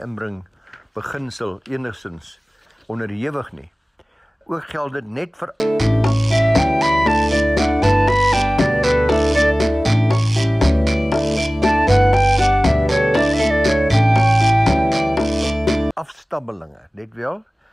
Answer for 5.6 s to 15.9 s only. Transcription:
Already playing: D3 A3 D4 E4 A4
5.80 A1 A3 D4 E4 G4, short guiro
6.04 C#5, muted steel-string acoustic guitar stroke, high bongo, long guiro
6.29 G3 C#4 E4 G4 E5
6.54 D2 E3 G3 C#4 E4, high bongo, low bongo, short guiro
6.58 G5
6.81 D5 B5, short guiro
7.05 D3 A3 D4 E4 A5, high bongo, long guiro
7.31 A3 D4 E4 D5
7.57 D3 A3 D4 E4 D5 F#5, high bongo, short guiro
7.82 G1 A3 D4 E4 B4 A5, high bongo, short guiro
8.08 B5, muted steel-string acoustic guitar stroke, high bongo, long guiro
8.33 G3 B3 D4 G4 G5, high bongo
8.58 D2 B2 D3 G3 B3 G4 D5, high bongo, low bongo, short guiro
8.83 A4 B4, high bongo, short guiro
9.09 D3 A3 D4 E4 A4, high bongo, long guiro
9.35 A3 D4 E4 A4 D5
9.60 D3 A3 D4 E4, high bongo, short guiro
9.85 A1 A3 D4 E4 G4, short guiro
10.10 C#5, muted steel-string acoustic guitar stroke, high bongo, long guiro
10.36 G3 C#4 E4 G4
10.60 D2 E3 G3 C#4 E4, high bongo, low bongo, short guiro
10.87 D5, short guiro
11.12 D3 A3 D4 E4, high bongo, long guiro
11.37 A3 D4 E4 D5
11.62 D3 A3 D4 E4 D5 A5, high bongo, short guiro
11.86 G1 A3 D4 E4 B4 F#5, high bongo, short guiro
12.13 G5, muted steel-string acoustic guitar stroke, high bongo, long guiro
12.38 G3 B3 D4 G4 F#5, high bongo
12.64 D2 B2 D3 G3 B3 G4 E5, high bongo, low bongo, short guiro
12.89 A4 C#5, high bongo, short guiro
13.14 D3 A3 D4 E4 D5, high bongo, long guiro
13.34 E5
13.39 A3 D4 E4 A4
13.51 D5
13.64 D3 A3 D4 E4 C#5, high bongo, short guiro
13.90 A1 A3 D4 E4 G4 G5, short guiro
14.16 C#5, muted steel-string acoustic guitar stroke, high bongo, long guiro
14.41 G3 C#4 E4 G4
14.66 D2 E3 G3 C#4 E4, high bongo, low bongo, short guiro
14.92 D5, short guiro
15.17 D3 A3 D4 E4, high bongo, long guiro
15.42 A3 D4 E4 D5
15.67 D3 A3 D4 E4 D5, high bongo, short guiro

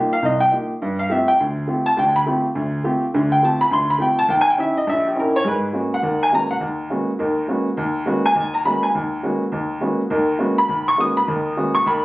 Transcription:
Already playing: A#3 D#4 F4 G4
0.13 F5
0.22 C2 D#5
0.40 G5
0.52 A#3 D#4 F4 G4
0.82 G2
0.99 F5
1.10 A3 C4 F4 G4 E5
1.28 G5
1.40 D2
1.67 A3 C4 F4 G4
1.86 A5
1.97 D2 D3 G5
2.16 B5
2.26 A3 C4 F4 G4
2.55 D2
2.84 A3 C4 F4 G4
3.14 D2 D3
3.32 G5
3.43 A3 C4 F4 G4 A5
3.61 B5
3.71 D2 C6
3.90 B5
3.98 A3 C4 F4 G4 G5
4.19 A5
4.28 D#2 G5
4.41 G#5
4.50 G5
4.58 C#4 D#4 E4 G4 E5
4.77 D#5
4.87 A#1 E5
5.07 G4
5.15 C#4 D#4 E4 G4
5.20 A#4
5.36 C#5
5.43 G#2 G#3 A#4
5.48 B4
5.73 G#3 A#3 B3 C#4 F#4
5.94 F#5
6.02 D#2 D#3
6.23 G#5
6.32 G#3 A#3 B3 C#4 F#4 A#5
6.51 F#5
6.60 D#2
6.90 G#3 A#3 B3 C#4 F#4
7.19 D#2 D#3
7.48 G#3 A#3 B3 C#4 F#4
7.77 D#2
8.06 G#3 A#3 B3 C#4 F#4
8.26 G#5
8.35 D#2
8.54 A#5
8.65 G#3 A#3 B3 C#4 F#4 B5
8.83 G#5
8.95 D#2
9.23 G#3 A#3 B3 C#4 F#4
9.52 D#2
9.81 G#3 A#3 B3 C#4 F#4
10.10 D#2 D#3
10.38 G#3 A#3 B3 C#4 F#4
10.58 B5
10.69 D#2
10.88 C#6
10.98 G#3 A#3 B3 C#4 F#4 D#6
11.17 B5
11.27 D#2 D#3
11.57 G#3 A#3 B3 C#4 F#4
11.75 C#6
11.86 D#2 D#3 B5

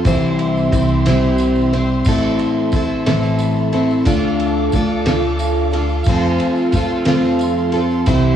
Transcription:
Already playing: C6
0.05 C2 C3 E3 G3 C4 E4 G4 C5 E5, kick, ride, tambourine
0.39 ride
0.57 tambourine
0.72 C2 G3 C4 E4 C5, kick, ride, tambourine
0.89 tambourine
1.05 C3 E3 G3 C4 E4 C5, snare, ride, tambourine
1.38 ride, tambourine
1.56 tambourine
1.73 G3 C4 E4 C5, ride
2.05 A1 A2 E3 A3 C4 E4 A4 E5, kick, tambourine, crash
2.39 ride, tambourine
2.72 A1 A3 C4 E4, kick, ride, tambourine
2.76 A4
3.06 A2 E3 A3 C4 E4 A4, snare, ride
3.23 tambourine
3.39 ride, tambourine
3.56 tambourine
3.72 A3 C4 E4 A4, ride, tambourine
3.91 tambourine
4.05 D2 D3 A3 D4 F4 A4 F5 D6, kick, ride, tambourine
4.39 ride, tambourine
4.72 D2 A3 D4 A4, kick, ride, tambourine
4.76 F4
5.06 D3 A3 D4 F4 A4, snare, ride
5.23 tambourine
5.39 ride, tambourine
5.56 tambourine
5.72 D4 F4 A4, ride, tambourine
5.89 tambourine
6.04 F2 C6, kick, crash, tambourine
6.09 F3 A3 C4 F4 A4
6.38 ride, tambourine
6.56 tambourine
6.72 F2 A3 C4 F4, kick, ride, tambourine
6.77 A4
7.05 A3 C4 F4 A4, snare, ride
7.09 F3
7.24 tambourine
7.39 ride, tambourine
7.58 tambourine
7.72 F4 A4, ride, tambourine
7.76 C4
7.91 tambourine
8.06 C2 C3 E3 G3 C4 E4 G4 C5 E5, kick, ride, tambourine

